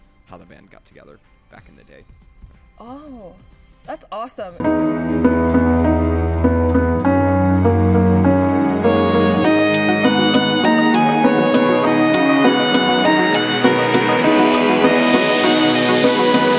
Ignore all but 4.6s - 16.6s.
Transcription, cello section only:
\new Staff \with { instrumentName = "Cello section" } { \clef bass \time 4/4 \key gis \minor \tempo 4 = 100 e,1 | fis,1 | gis,2 dis,4. b,8~ | b,8 cis4 fis,4 b,4. |
e,2 b,4. fis,8 | }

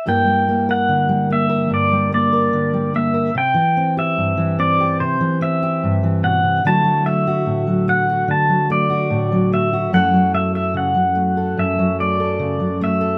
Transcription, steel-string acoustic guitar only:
\new Staff \with { instrumentName = "Steel-string acoustic guitar" } { \time 4/4 \key g \lydian \tempo 4 = 73 << { <g bes e' bes'>8 bes16 bes'8. bes16 bes'8. bes16 bes'8. bes16 bes'16 | r8 c'16 g'8. c'16 g'8. c'16 g'4~ g'16 | <fis a e' fis'>8 a16 fis'8. a16 fis'8. a16 fis'8. a16 fis'16 | <fis a e' a'>8 a16 a'8. a16 a'8. a16 a'8. a16 a'16 | } \\ { g,16 g8. d16 g8. g,16 g8. d16 g8. | c16 e8. g,16 e8. c16 e8. g,16 e16 b,16 c16 | d16 fis8. a,16 fis8. d16 fis8. a,16 fis8. | fis,16 fis8. cis16 fis8. fis,16 fis8. cis16 fis8. | } >> }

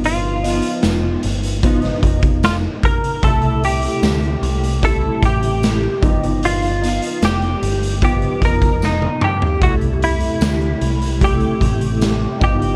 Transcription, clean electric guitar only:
\new Staff \with { instrumentName = "Clean electric guitar" } { \time 4/4 \key c \lydian \tempo 4 = 75 f'4. r4. f'8 bes'8 | a'8 g'4. a'8 g'4. | f'4 g'4 g'8 bes'8 dis'8 g'8 | fis'8 e'4. g'4. g'8 | }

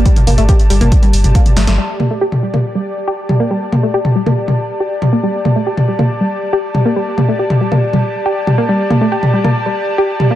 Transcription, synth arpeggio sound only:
\new Staff \with { instrumentName = "Synth arpeggio sound" } { \time 4/4 \key c \dorian \tempo 4 = 139 g16 r16 bes16 a16 g'16 r16 g16 bes16 r16 g16 r8 bes16 r16 a16 a16 | g16 r16 bes16 a16 g'16 r16 g16 bes16 r16 g16 r8 g'16 r16 g16 bes16 | g16 r16 bes16 a16 g'16 r16 g16 bes16 r16 g16 r8 g'16 r16 g16 bes16 | g16 r16 bes16 a16 g'16 r16 g16 bes16 r16 g16 r8 g'16 r16 g16 bes16 |
g16 r16 bes16 a16 g'16 r16 g16 bes16 r16 g16 r8 g'16 r16 g16 bes16 | g16 r16 bes16 a16 g'16 r16 g16 bes16 r16 g16 r8 g'16 r16 g16 bes16 | }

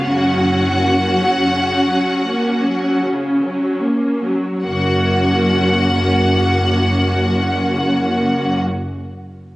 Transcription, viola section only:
\new Staff \with { instrumentName = "Viola section" } { \clef bass \time 3/4 \key fis \major \tempo 4 = 37 << { cis'2. | cis'2. | } \\ { cis16 fis16 ais16 fis16 cis16 fis16 ais16 fis16 cis16 fis16 ais16 fis16 | ais2. | } >> }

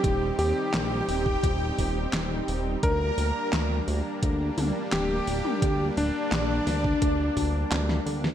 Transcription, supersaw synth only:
\new Staff \with { instrumentName = "Supersaw synth" } { \time 4/4 \key g \phrygian \tempo 4 = 86 <ees g c' ees' g'>1 | <g bes d'>1~ | <g bes d'>1 | }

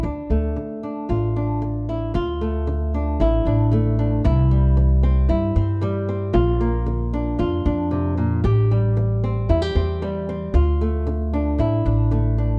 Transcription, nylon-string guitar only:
\new Staff \with { instrumentName = "Nylon-string guitar" } { \time 4/4 \key d \minor \tempo 4 = 114 << { d'8 a4 d'8 f'8 d'4 e'8 | f'8 a4 d'8 e'8 d'8 a8 d'8 | e'8 g4 c'8 e'8 c'8 g8 c'8 | f'8 bes4 d'8 f'8 d'4. |
g'8 g4 c'8 e'16 g'16 c'8 g8 c'8 | f'8 a4 d'8 e'8 d'8 a8 d'8 | } \\ { d,4 d4 a,4 d4 | d,4 d4 a,4 d4 | c4 e4 c4 e4 | bes,4 d4 f,4 c8 bes,8 |
a,4 e4 e,4 e4 | d,4 d4 a,4 d4 | } >> }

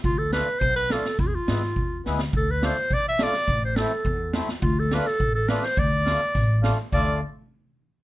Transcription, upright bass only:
\new Staff \with { instrumentName = "Upright bass" } { \clef bass \time 2/4 \tempo 4 = 105 d,4 b,,4 | e,8 gis,8 e,8 d,8 | d,4 b,,4 | a,,4 e,4 |
d,4 a,,4 | d,4 a,,4 | d,8 r4. | }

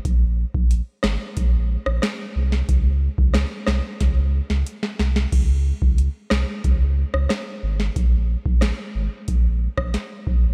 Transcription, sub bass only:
\new Staff \with { instrumentName = "Sub bass" } { \clef bass \time 4/4 \key des \lydian \tempo 4 = 91 bes,,8. bes,,8 r16 aes,,16 r16 bes,,8. bes,,16 r8 c,8 | des,8. des,8 r16 c,16 r16 des,8. des,16 r8 c,8 | des,8. des,8 r16 c,16 r16 des,8. des,16 r8 aes,,8 | bes,,8. bes,,8 r16 aes,,16 r16 bes,,8. bes,,16 r8 bes,,8 | }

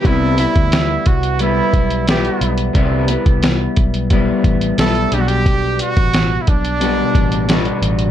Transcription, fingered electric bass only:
\new Staff \with { instrumentName = "Fingered electric bass" } { \clef bass \time 4/4 \key c \lydian \tempo 4 = 89 c,8. d,8. c,4 b,,4 b,,8 | c,8. c,8. b,,4 a,,8 b,,8 b,,8~ | b,,8. a,,8. b,,4 a,,4 a,,8 | }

